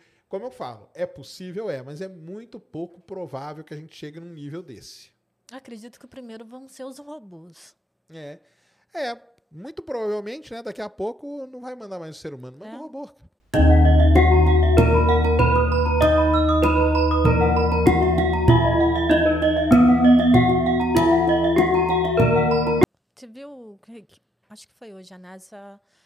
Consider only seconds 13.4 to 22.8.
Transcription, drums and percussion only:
13.54 kendang low
14.15 kendang high
14.47 kendang slap
14.78 kendang high, kendang low
15.24 kendang slap
15.39 kendang slap, kendang low
15.55 kendang slap
15.86 kendang slap
16.02 kendang low
16.63 kendang high
17.25 kendang low
17.72 kendang slap
17.87 kendang slap, kendang high, kendang low
18.03 kendang slap
18.18 kendang high
18.33 kendang slap
18.48 kendang low
19.11 kendang high
19.42 kendang slap
19.72 kendang high, kendang low
20.19 kendang slap
20.34 kendang slap, kendang low
20.49 kendang slap
20.81 kendang slap
20.97 kendang low
21.27 kendang slap
21.58 kendang slap, kendang high
21.74 kendang slap
21.89 kendang slap
22.05 kendang slap
22.20 kendang low
22.67 kendang slap

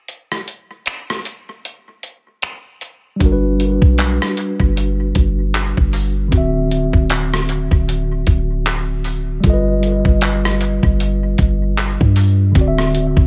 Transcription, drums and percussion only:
0.08 closed hi-hat
0.32 cross-stick
0.48 closed hi-hat
0.86 finger snap, closed hi-hat
1.10 cross-stick
1.25 closed hi-hat
1.65 closed hi-hat
2.03 closed hi-hat
2.42 finger snap, closed hi-hat
2.81 closed hi-hat
3.20 kick, closed hi-hat
3.60 closed hi-hat
3.82 kick
3.98 clap, closed hi-hat
4.22 cross-stick
4.37 closed hi-hat
4.60 kick
4.77 closed hi-hat
5.15 kick, closed hi-hat
5.54 clap, closed hi-hat
5.77 kick
5.93 open hi-hat
6.32 kick, closed hi-hat
6.71 closed hi-hat
6.93 kick
7.10 clap, closed hi-hat
7.34 cross-stick
7.49 closed hi-hat
7.71 kick
7.89 closed hi-hat
8.27 kick, closed hi-hat
8.66 clap, closed hi-hat
9.04 open hi-hat
9.44 kick, closed hi-hat
9.83 closed hi-hat
10.05 kick
10.21 clap, closed hi-hat
10.45 cross-stick
10.61 closed hi-hat
10.83 kick
11.00 closed hi-hat
11.38 kick, closed hi-hat
11.77 clap, closed hi-hat
12.01 kick
12.16 open hi-hat
12.55 kick, closed hi-hat
12.78 cross-stick
12.95 closed hi-hat
13.17 kick

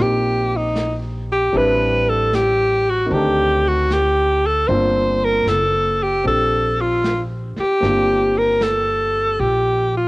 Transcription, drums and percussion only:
0.75 snare, hi-hat pedal
1.55 brush sweep
2.33 snare, hi-hat pedal
3.12 brush sweep
3.90 snare, hi-hat pedal
4.69 brush sweep
5.47 snare, hi-hat pedal
6.26 brush sweep
7.04 snare, hi-hat pedal
7.56 snare
7.83 brush sweep, snare
8.61 snare, hi-hat pedal
9.39 brush sweep

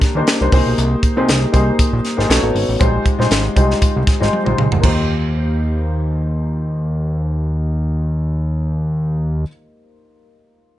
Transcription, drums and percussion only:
0.01 kick, snare, closed hi-hat
0.27 snare, closed hi-hat
0.52 kick, open hi-hat
0.78 closed hi-hat
1.03 kick, closed hi-hat
1.29 snare, closed hi-hat
1.54 kick, closed hi-hat
1.79 kick, closed hi-hat
2.05 snare, closed hi-hat
2.20 snare
2.30 snare, closed hi-hat
2.56 open hi-hat
2.81 kick, closed hi-hat
3.06 kick, closed hi-hat
3.21 snare
3.31 snare, closed hi-hat
3.57 kick, closed hi-hat
3.71 snare
3.82 kick, closed hi-hat
4.07 kick, snare, closed hi-hat
4.22 snare
4.33 high tom
4.46 mid tom
4.58 mid tom
4.72 floor tom
4.84 kick, floor tom, crash

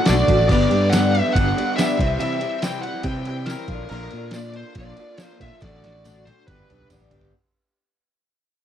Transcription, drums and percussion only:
0.06 snare, ride, tambourine
0.28 kick, ride
0.39 snare
0.49 kick, crash
0.71 ride
0.93 snare, ride, tambourine
1.15 ride
1.27 snare
1.35 kick, ride
1.58 ride
1.78 snare, ride, tambourine
1.99 kick, ride
2.21 ride
2.41 ride
2.62 snare, ride, tambourine
2.83 ride
2.94 snare
3.03 kick, ride
3.25 ride
3.46 snare, ride, tambourine
3.68 kick, ride
3.79 snare
3.89 crash
4.11 ride
4.31 snare, ride, tambourine
4.54 ride
4.75 kick, ride
4.97 ride
5.18 snare, ride, tambourine
5.40 kick, ride
5.53 snare
5.62 kick, snare, ride
5.84 snare, ride
6.05 high tom, ride, tambourine
6.27 high tom, ride
6.48 kick, mid tom, ride
6.60 mid tom
6.70 mid tom, ride
6.81 mid tom
6.90 mid tom, ride, tambourine
7.00 floor tom
7.11 floor tom, ride
7.21 floor tom

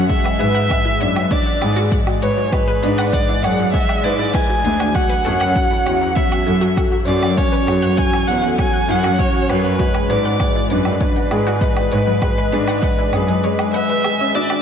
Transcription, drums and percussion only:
0.10 kick, closed hi-hat
0.26 low woodblock
0.41 closed hi-hat
0.70 kick, closed hi-hat, low woodblock
1.01 closed hi-hat
1.16 low woodblock
1.31 kick, closed hi-hat
1.62 closed hi-hat, low woodblock
1.92 kick, closed hi-hat
2.07 low woodblock
2.22 closed hi-hat
2.53 kick, closed hi-hat, low woodblock
2.83 closed hi-hat
2.99 low woodblock
3.13 kick, closed hi-hat
3.44 closed hi-hat, low woodblock
3.59 closed hi-hat
3.74 kick, closed hi-hat
3.89 low woodblock
4.04 closed hi-hat
4.19 closed hi-hat
4.34 kick, closed hi-hat, low woodblock
4.65 closed hi-hat
4.80 low woodblock
4.95 kick, closed hi-hat, low woodblock
5.26 closed hi-hat
5.41 low woodblock
5.56 kick, closed hi-hat
5.87 closed hi-hat, low woodblock
6.16 kick, closed hi-hat
6.32 low woodblock
6.48 closed hi-hat
6.77 kick, closed hi-hat, low woodblock
7.08 closed hi-hat
7.23 low woodblock
7.37 kick, closed hi-hat
7.68 closed hi-hat, low woodblock
7.98 kick, closed hi-hat
8.13 low woodblock
8.29 closed hi-hat
8.44 closed hi-hat
8.59 kick, closed hi-hat, low woodblock
8.89 closed hi-hat
9.04 closed hi-hat, low woodblock
9.19 kick, closed hi-hat
9.50 closed hi-hat, low woodblock
9.80 kick, closed hi-hat
9.95 low woodblock
10.10 closed hi-hat
10.40 kick, closed hi-hat, low woodblock
10.70 closed hi-hat
10.85 low woodblock
11.01 kick, closed hi-hat
11.31 closed hi-hat, low woodblock
11.61 kick, closed hi-hat
11.77 low woodblock
11.92 closed hi-hat
12.22 kick, closed hi-hat, low woodblock
12.53 closed hi-hat
12.68 low woodblock
12.82 kick, closed hi-hat
13.13 closed hi-hat, low woodblock
13.28 closed hi-hat
13.44 closed hi-hat
13.59 low woodblock
13.74 closed hi-hat
13.89 closed hi-hat
14.04 closed hi-hat, low woodblock
14.35 closed hi-hat
14.50 low woodblock

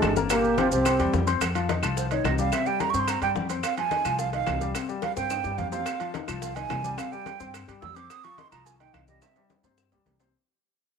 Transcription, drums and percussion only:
0.02 high bongo, low bongo, high conga, high timbale, low timbale, claves, maracas
0.16 high bongo, high conga, maracas
0.30 high bongo, high conga, high timbale, claves, maracas
0.44 high bongo, high conga, maracas
0.58 high bongo, high conga, high timbale, maracas
0.72 high conga, maracas
0.85 high bongo, high conga, high timbale, claves, maracas
0.99 high bongo, high conga, high timbale, maracas
1.13 high bongo, low bongo, high conga, maracas
1.27 high bongo, high timbale, maracas
1.41 high bongo, high conga, high timbale, claves, maracas
1.55 high conga, high timbale, maracas
1.69 high bongo, high conga, high timbale, maracas
1.83 high bongo, high conga, high timbale, claves, maracas
1.97 high bongo, high conga, maracas
2.11 high bongo, high conga, high timbale, maracas
2.25 high bongo, low bongo, high conga, high timbale, low timbale, claves, maracas
2.38 high bongo, high conga, maracas
2.52 high bongo, high conga, high timbale, claves, maracas
2.66 high bongo, high conga, maracas
2.80 high bongo, high conga, high timbale, maracas
2.94 high conga, maracas
3.08 high bongo, high conga, high timbale, claves, maracas
3.22 high bongo, high conga, high timbale, maracas
3.36 high bongo, low bongo, high conga, maracas
3.49 high bongo, high timbale, maracas
3.63 high bongo, high conga, high timbale, claves, maracas
3.77 high conga, high timbale, maracas
3.91 high bongo, high conga, high timbale, maracas
4.05 high bongo, high conga, high timbale, claves, maracas
4.19 high bongo, high conga, maracas
4.33 high bongo, high conga, high timbale, maracas
4.47 high bongo, low bongo, high conga, high timbale, low timbale, claves, maracas
4.61 high bongo, high conga, maracas
4.75 high bongo, high conga, high timbale, claves, maracas
4.89 high bongo, high conga, maracas
5.02 high bongo, high conga, high timbale, maracas
5.17 high bongo, high conga, maracas
5.30 high bongo, high conga, high timbale, claves, maracas
5.44 low bongo, high conga, maracas
5.58 low bongo, high conga, low timbale, maracas
5.72 low bongo, low timbale, maracas
5.86 high bongo, high conga, high timbale, claves, maracas
6.00 high conga, high timbale, maracas
6.14 high bongo, high conga, high timbale, maracas
6.28 high bongo, high conga, high timbale, claves, maracas
6.42 high bongo, high conga, maracas
6.56 high bongo, high conga, high timbale, maracas
6.70 high bongo, low bongo, high conga, high timbale, low timbale, claves, maracas
6.84 high bongo, high conga, maracas
6.98 high bongo, high conga, high timbale, claves, maracas
7.12 high bongo, high conga, maracas
7.26 high bongo, high conga, high timbale, maracas
7.40 high conga, maracas
7.54 high bongo, high conga, high timbale, claves, maracas
7.68 high bongo, high conga, high timbale, maracas
7.82 high bongo, low bongo, high conga, low timbale, maracas
7.96 high bongo, high timbale, maracas
8.10 high bongo, high conga, high timbale, claves, maracas
8.24 high conga, high timbale, maracas
8.38 high bongo, high conga, high timbale, maracas
8.52 high bongo, high conga, high timbale, claves, maracas
8.66 high bongo, high conga, maracas
8.80 high bongo, high conga, high timbale, maracas
8.94 high bongo, low bongo, high conga, high timbale, claves, maracas
9.08 high bongo, high conga, maracas
9.22 high bongo, high conga, high timbale, claves, maracas
9.36 high bongo, high conga, high timbale, maracas
9.50 high bongo, high conga, high timbale, maracas
9.64 high conga, low timbale, maracas
9.78 high bongo, high conga, claves, maracas
9.92 high bongo, high conga, low timbale, maracas
10.06 high bongo, high conga, low timbale, maracas
10.20 low bongo, low timbale, maracas

